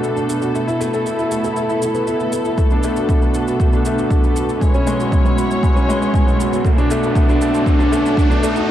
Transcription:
0.00 4.58 B2 medium
0.00 0.04 A3 medium
0.00 0.11 A3 medium
0.00 8.64 B3 medium
0.00 0.16 D4 loud
0.00 0.53 D4 medium
0.00 0.42 F#4 medium
0.00 4.58 A4 medium
0.00 shaker soft
0.16 0.29 D4 medium
0.16 shaker soft
0.29 0.41 A3 medium
0.29 shaker medium
0.42 0.54 F#4 medium
0.42 shaker soft
0.54 0.67 A3 medium
0.54 2.56 E4 medium
0.54 shaker soft
0.67 0.80 E4 medium
0.67 shaker soft
0.80 0.93 A3 loud
0.80 shaker medium
0.94 1.01 A4 medium
0.94 shaker soft
1.06 1.18 A3 medium
1.06 shaker soft
1.19 1.31 E4 medium
1.19 shaker soft
1.31 1.44 A3 medium
1.31 shaker medium
1.44 1.56 A4 medium
1.44 shaker soft
1.56 1.64 A3 medium
1.56 shaker soft
1.69 1.80 E4 medium
1.69 shaker soft
1.82 1.89 E4 medium
1.82 shaker medium
1.94 2.07 B3 medium
1.94 shaker soft
2.07 2.19 E4 medium
2.07 shaker soft
2.20 2.28 A3 medium
2.20 shaker soft
2.32 2.45 A3 medium
2.32 shaker medium
2.45 2.58 E4 medium
2.45 shaker soft
2.57 2.71 A3 medium
2.57 4.59 D4 medium
2.57 kick medium
2.57 riser medium
2.57 shaker soft
2.70 2.84 D4 medium
2.70 shaker soft
2.83 2.96 A3 medium
2.83 shaker medium
2.96 3.04 F#4 medium
2.96 shaker soft
3.09 3.22 A3 medium
3.09 kick loud
3.09 shaker soft
3.22 3.34 D4 medium
3.22 shaker soft
3.34 3.46 F#4 medium
3.34 shaker medium
3.48 3.58 F#4 medium
3.48 shaker soft
3.60 3.73 A3 medium
3.60 kick medium
3.60 shaker soft
3.73 3.85 D4 medium
3.73 shaker soft
3.85 3.98 A3 medium
3.85 shaker medium
3.98 4.06 F#4 medium
3.98 shaker soft
4.11 4.23 A3 medium
4.11 kick loud
4.11 shaker soft
4.24 4.36 D4 medium
4.24 shaker soft
4.36 4.48 F#4 medium
4.36 shaker medium
4.49 4.60 F#4 medium
4.49 shaker soft
4.61 8.65 B2 medium
4.61 4.74 G#3 medium
4.61 6.63 E4 medium
4.61 6.64 C#5 medium
4.61 kick medium
4.61 shaker soft
4.74 4.87 C#4 medium
4.74 shaker soft
4.87 4.99 G#3 medium
4.87 shaker medium
5.00 5.07 F#4 medium
5.00 shaker soft
5.12 5.25 G#3 medium
5.12 kick loud
5.12 shaker soft
5.26 5.38 C#4 medium
5.26 shaker soft
5.38 5.49 F#4 medium
5.38 shaker medium
5.50 5.61 F#4 medium
5.50 shaker soft
5.63 5.75 G#3 medium
5.63 kick medium
5.63 shaker soft
5.76 5.88 C#4 medium
5.76 shaker soft
5.89 6.01 G#3 medium
5.89 shaker medium
6.01 6.09 F#4 medium
6.01 shaker soft
6.14 6.26 G#3 medium
6.14 kick medium
6.14 shaker soft
6.27 6.39 C#4 medium
6.27 shaker soft
6.40 6.51 F#4 medium
6.40 shaker medium
6.52 6.63 F#4 medium
6.52 shaker soft
6.64 6.77 A3 medium
6.64 8.66 D4 medium
6.64 8.71 A4 medium
6.64 kick medium
6.64 shaker soft
6.78 6.90 D4 loud
6.78 shaker soft
6.91 7.03 A3 loud
6.91 shaker medium
7.03 7.11 F#4 medium
7.03 shaker soft
7.15 7.28 A3 medium
7.15 kick loud
7.15 shaker soft
7.29 7.41 D4 loud
7.29 shaker soft
7.41 7.54 A3 medium
7.41 shaker medium
7.54 7.61 F#4 medium
7.54 shaker soft
7.66 7.79 A3 medium
7.66 kick loud
7.66 shaker soft
7.79 7.91 D4 loud
7.79 shaker soft
7.92 8.04 A3 loud
7.92 shaker medium
8.05 8.12 F#4 medium
8.05 shaker soft
8.17 8.30 A3 medium
8.17 kick medium
8.17 shaker soft
8.30 8.42 D4 loud
8.30 shaker soft
8.43 8.55 A3 loud
8.43 shaker medium
8.56 8.63 F#4 medium
8.56 shaker soft

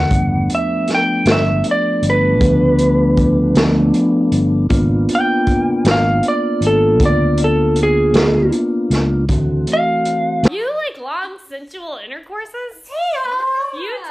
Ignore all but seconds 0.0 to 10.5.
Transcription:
0.00 0.50 F#5 medium
0.11 0.47 G1 medium
0.11 4.66 F3 medium
0.11 4.67 A3 medium
0.11 4.66 B3 medium
0.11 4.67 D4 medium
0.11 kick medium
0.11 closed hi-hat medium
0.50 closed hi-hat medium
0.55 0.90 E5 medium
0.88 snare soft
0.88 closed hi-hat medium
0.95 1.29 G5 medium
1.26 1.61 G1 medium
1.26 snare medium
1.26 closed hi-hat medium
1.32 1.66 E5 medium
1.64 closed hi-hat medium
1.71 2.05 D5 medium
2.02 2.41 G1 medium
2.02 closed hi-hat medium
2.10 3.55 B4 medium
2.41 3.52 D2 medium
2.41 kick medium
2.41 closed hi-hat medium
2.79 closed hi-hat medium
3.17 kick medium
3.17 closed hi-hat soft
3.55 3.90 D2 medium
3.55 snare medium
3.55 closed hi-hat medium
3.94 closed hi-hat soft
4.32 4.67 G1 medium
4.32 closed hi-hat soft
4.69 5.06 G#1 medium
4.69 9.25 A#3 medium
4.69 9.25 B3 medium
4.69 9.25 D4 medium
4.69 9.25 F4 medium
4.69 kick loud
4.69 closed hi-hat medium
5.09 closed hi-hat soft
5.15 5.86 G5 medium
5.47 kick medium
5.47 closed hi-hat soft
5.85 6.20 G#1 medium
5.85 snare medium
5.85 closed hi-hat medium
5.91 6.25 F5 medium
6.23 closed hi-hat medium
6.28 6.63 D5 medium
6.61 7.00 G#1 medium
6.61 closed hi-hat medium
6.67 7.01 A4 medium
7.00 8.11 D2 medium
7.00 kick loud
7.00 closed hi-hat medium
7.05 7.40 D5 medium
7.38 closed hi-hat medium
7.44 7.78 A4 medium
7.76 closed hi-hat medium
7.83 8.54 G#4 medium
8.13 8.49 D2 medium
8.13 snare medium
8.13 closed hi-hat medium
8.52 closed hi-hat soft
8.90 9.26 C#2 medium
8.90 snare soft
8.90 closed hi-hat medium
9.28 9.64 D2 medium
9.28 10.48 E3 medium
9.28 10.48 A3 medium
9.28 10.48 C4 medium
9.28 10.48 F#4 medium
9.28 kick medium
9.28 closed hi-hat medium
9.67 closed hi-hat medium
9.73 10.45 F5 medium
10.05 closed hi-hat soft
10.43 10.48 D2 medium
10.43 closed hi-hat medium

